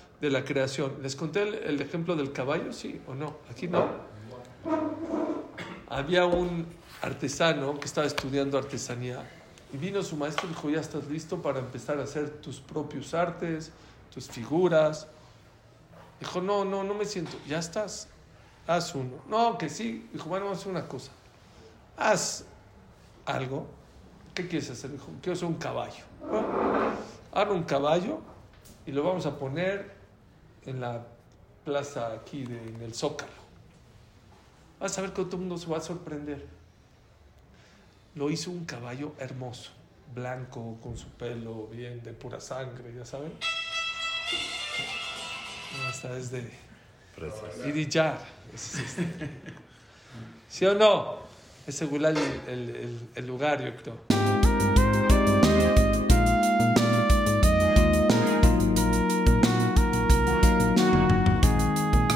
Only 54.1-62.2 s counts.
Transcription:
Already playing: G#3 C4 D#4 F4 G5
54.10 G#2 G4, snare
54.26 closed hi-hat
54.43 A#4, kick, closed hi-hat
54.60 G2, closed hi-hat
54.76 G#2 C5, kick, closed hi-hat
54.93 G#3 G4 C5, closed hi-hat
55.09 G#3 C4 D#4 G4 D5, kick, closed hi-hat
55.26 G2, closed hi-hat
55.43 D#2 G#3 G4 C5 D#5, snare
55.60 closed hi-hat
55.76 G#1, kick, closed hi-hat
55.93 closed hi-hat
56.09 A#1 G#3 A#3 D#4 F4 F5, kick, closed hi-hat
56.26 closed hi-hat
56.43 closed hi-hat
56.60 A#2, closed hi-hat
56.76 A#2 D5, snare
56.93 closed hi-hat
57.10 kick, closed hi-hat
57.26 G#2, closed hi-hat
57.43 F2 D#5, kick, closed hi-hat
57.60 F3 D#4 G#4, closed hi-hat
57.76 D#2 G#3 A#3 D#4 F4, kick, closed hi-hat
57.93 closed hi-hat
58.10 A#2 F3 D#4 G#4 A#4, snare
58.27 closed hi-hat
58.42 A#1 F#3 A#3 D#4 F4, kick, closed hi-hat
58.60 G#1, closed hi-hat
58.76 A#1 A#4, closed hi-hat
58.93 closed hi-hat
59.10 closed hi-hat
59.26 A#2, kick, closed hi-hat
59.43 A#2 F#4, snare
59.60 closed hi-hat
59.76 A#4, kick, closed hi-hat
59.93 A#1, closed hi-hat
60.10 C2, kick, closed hi-hat
60.26 D#3 A#3 F#4, closed hi-hat
60.42 A#1 F#3 A#3 D#4 F5, kick, closed hi-hat
60.60 A#1, closed hi-hat
60.76 D#3 A#3 F#4, snare
60.93 F1, high tom
61.10 F#1, mid tom
61.26 G#1, floor tom
61.42 A#1 D#3 G#3 C4 D#4 G#4, kick, closed hi-hat
61.59 closed hi-hat
61.76 closed hi-hat
61.93 A#2, kick, closed hi-hat
62.10 A#2, cross-stick, closed hi-hat

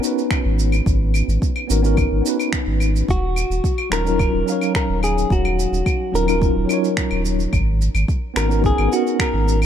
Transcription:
0.00 B3 C#4 D#4, shaker
0.04 F#4 B4
0.18 shaker
0.31 finger snap, kick, claves, shaker
0.45 G#1
0.59 shaker
0.72 claves, shaker
0.86 G#1, kick, shaker
1.14 claves, shaker
1.28 G#1, shaker
1.42 kick, shaker
1.56 claves
1.67 G#1 B3 C#4 D#4 F#4 A#4, shaker
1.82 B3 C#4 D#4 F#4 A#4, shaker
1.97 kick, claves, shaker
2.12 G#1
2.21 B3 C#4 D#4
2.26 F#4 B4, shaker
2.40 claves, shaker
2.53 finger snap, kick, shaker
2.67 G#1
2.80 claves, shaker
2.96 shaker
3.08 D#1 F#4, kick, shaker
3.36 claves, shaker
3.50 D#1, shaker
3.64 kick, shaker
3.78 claves
3.90 D#1 F#3 C#4 D#4 F4 A#4, finger snap, shaker
3.94 A#4
4.04 F#3 C#4 D#4 F4 A#4, shaker
4.19 kick, claves, shaker
4.34 D#1
4.44 F#3 C#4
4.48 D#4 F5, shaker
4.52 C#5
4.61 claves, shaker
4.75 A#4, finger snap, kick, shaker
4.89 D#1
5.03 G#4, claves, shaker
5.18 shaker
5.30 D#1 F#4, kick, shaker
5.45 claves
5.59 shaker
5.72 D#1, shaker
5.86 kick, claves, shaker
6.12 D#1 F#3 C#4 D#4 F4 A#4, shaker
6.16 A#4
6.26 F#3 C#4 D#4 F4 A#4, claves, shaker
6.42 kick, shaker
6.56 D#1
6.65 F#3 C#4 D#4, claves
6.70 F4 C#5, shaker
6.84 shaker
6.97 finger snap, kick, shaker
7.11 D#1, claves
7.25 shaker
7.40 shaker
7.53 G#1, kick, claves, shaker
7.81 shaker
7.95 G#1, claves, shaker
8.08 kick, shaker
8.34 G#1 B3 C#4 D#4 F#4 A#4, finger snap, claves, shaker
8.38 A#4
8.48 B3 C#4 D#4 F#4, shaker
8.52 A#4
8.64 G#4, kick, shaker
8.78 G#1, claves
8.88 B3 C#4 D#4
8.92 F#4 A#4, shaker
9.07 shaker
9.19 A#4, finger snap, kick, claves, shaker
9.34 G#1
9.48 shaker
9.62 claves

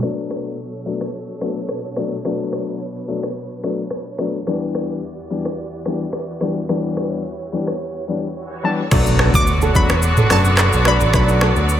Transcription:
0.02 B2 F#3 A3 B3 D4 A4 C#5, finger snap, cross-stick
0.31 finger snap, cross-stick
0.86 F#3 A3 B3 D4
1.01 finger snap, cross-stick
1.41 F#3 A3 B3 D4, finger snap, cross-stick
1.69 finger snap, cross-stick
1.96 F#3 A3 B3 D4, finger snap, cross-stick
2.25 F#3 A3 B3 D4 B4, finger snap, cross-stick
2.53 finger snap, cross-stick
3.08 F#3 A3 B3 D4
3.23 finger snap, cross-stick
3.64 F#3 A3 B3 D4, finger snap, cross-stick
3.91 finger snap, cross-stick
4.18 F#3 A3 B3 D4, finger snap, cross-stick
4.47 E2 E3 G3 B3 D4 F#4 G4 D5, finger snap, cross-stick
4.75 finger snap, cross-stick
5.30 E3 G3 B3 D4
5.45 finger snap, cross-stick
5.86 E3 G3 B3 D4, finger snap, cross-stick
6.13 finger snap, cross-stick
6.41 E3 G3 B3 D4, finger snap, cross-stick
6.69 E3 G3 B3 D4 C#5, finger snap, cross-stick
6.97 finger snap, cross-stick
7.52 E3 G3 B3 D4
7.67 finger snap, cross-stick
8.08 E3 G3 B3 D4
8.63 E3 G3 B3 D4 A5
8.91 B1 D3 F#3 A3 B3 D4 F#4 A4 D5, finger snap, kick, cross-stick, crash, impact, shaker
9.06 shaker
9.19 A4, finger snap, cross-stick
9.34 D2 B4 D6, kick, shaker
9.47 shaker
9.62 A4, shaker
9.75 E2 F#3 A3 B3 D4 F#4 B5, kick, shaker
9.89 finger snap, cross-stick, shaker
10.02 shaker
10.17 A4, mid tom, shaker
10.30 F#2 F#3 A3 B3 D4 B4 A5, finger snap, cross-stick, open hi-hat, shaker
10.45 shaker
10.57 finger snap, cross-stick, clap, shaker
10.73 B1, shaker
10.85 F#3 A3 B3 D4 D5 B5, finger snap, cross-stick
11.01 A1, shaker
11.14 B1 F#3 A3 B3 D4 D5 B5, finger snap, kick, cross-stick, shaker
11.29 shaker
11.41 A4, finger snap, cross-stick
11.56 D2 B4, shaker
11.69 shaker

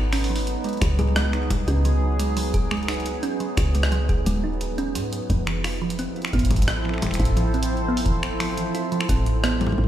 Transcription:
Already playing: G#1 F#3 B3 D#4 B4
0.13 C#4, finger snap, open hi-hat
0.24 open hi-hat
0.28 F#3 G#4
0.36 open hi-hat
0.47 closed hi-hat
0.64 G#3, closed hi-hat
0.69 closed hi-hat
0.73 closed hi-hat
0.77 closed hi-hat
0.82 C#2 F#3, finger snap, kick, closed hi-hat
0.90 closed hi-hat
0.94 closed hi-hat
0.99 G#4, closed hi-hat, low conga
1.16 G#3, cross-stick, closed hi-hat
1.33 D#4, finger snap, closed hi-hat
1.50 kick, closed hi-hat, low conga
1.68 C#2 C#4, closed hi-hat
1.85 F#3, closed hi-hat
2.19 G#3, closed hi-hat
2.37 F#3, open hi-hat
2.54 G#4, kick, closed hi-hat
2.71 G#3, finger snap, closed hi-hat
2.77 closed hi-hat
2.83 closed hi-hat
2.88 D#4, finger snap, closed hi-hat, open hi-hat
2.94 closed hi-hat
3.00 closed hi-hat
3.06 closed hi-hat
3.23 C#4, closed hi-hat
3.40 F#3, closed hi-hat
3.57 C#2, finger snap, kick, closed hi-hat
3.75 G#3, closed hi-hat
3.83 cross-stick
3.92 F#3, closed hi-hat
4.09 G#4, kick, closed hi-hat
4.26 D#1 G#3, closed hi-hat
4.44 D#4
4.61 closed hi-hat
4.78 C#4, closed hi-hat
4.95 G#2 F#3, closed hi-hat
5.13 closed hi-hat
5.30 F1 F3, kick, closed hi-hat
5.43 E3 C4, finger snap, closed hi-hat
5.48 E4
5.64 F4, finger snap, open hi-hat
5.82 F3
5.88 A4, closed hi-hat
5.99 C4, closed hi-hat
6.16 closed hi-hat
6.22 finger snap, closed hi-hat
6.28 C5, closed hi-hat
6.33 A1 B3, kick, closed hi-hat
6.38 kick, closed hi-hat
6.42 kick, closed hi-hat
6.46 kick
6.51 E3, kick, closed hi-hat, low conga
6.55 kick, closed hi-hat
6.59 kick, closed hi-hat
6.63 kick
6.68 cross-stick, closed hi-hat
6.85 F3, finger snap
6.89 finger snap
6.94 finger snap
6.98 finger snap
7.02 E3, finger snap, kick, closed hi-hat, low conga
7.07 finger snap
7.11 finger snap, kick, closed hi-hat
7.15 finger snap
7.19 A1 F4, kick, closed hi-hat
7.25 kick, closed hi-hat
7.37 F3, closed hi-hat
7.54 C4, closed hi-hat
7.63 closed hi-hat
7.66 closed hi-hat
7.77 closed hi-hat
7.88 B3
7.97 open hi-hat
8.06 E3, kick, closed hi-hat
8.23 finger snap, closed hi-hat
8.40 F3, finger snap, open hi-hat
8.57 E3, closed hi-hat
8.75 F4, closed hi-hat
8.92 F3, closed hi-hat
9.01 finger snap
9.09 A1 C4, kick, closed hi-hat
9.26 closed hi-hat
9.44 B3, cross-stick, closed hi-hat
9.61 E3, closed hi-hat, low conga
9.67 low conga
9.72 low conga
9.78 A1, low conga
9.84 low conga

